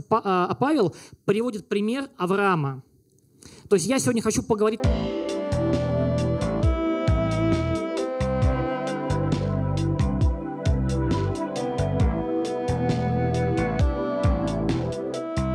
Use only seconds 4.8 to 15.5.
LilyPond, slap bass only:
\new Staff \with { instrumentName = "Slap bass" } { \clef bass \time 4/4 \key a \minor \tempo 4 = 67 a,,16 r8 e,,4 a,,16 r8 a,,8 e,,16 r8 c,16 | c,16 r8 g,,4 c,16 r8 c,8 g,,16 r8 g,,16 | a,,16 r8 e,,4 a,,16 r8 a,,8 e,,16 r8 c,16 | }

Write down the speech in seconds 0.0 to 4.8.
а, Павел приводит пример Авраама. То есть я сегодня хочу поговорить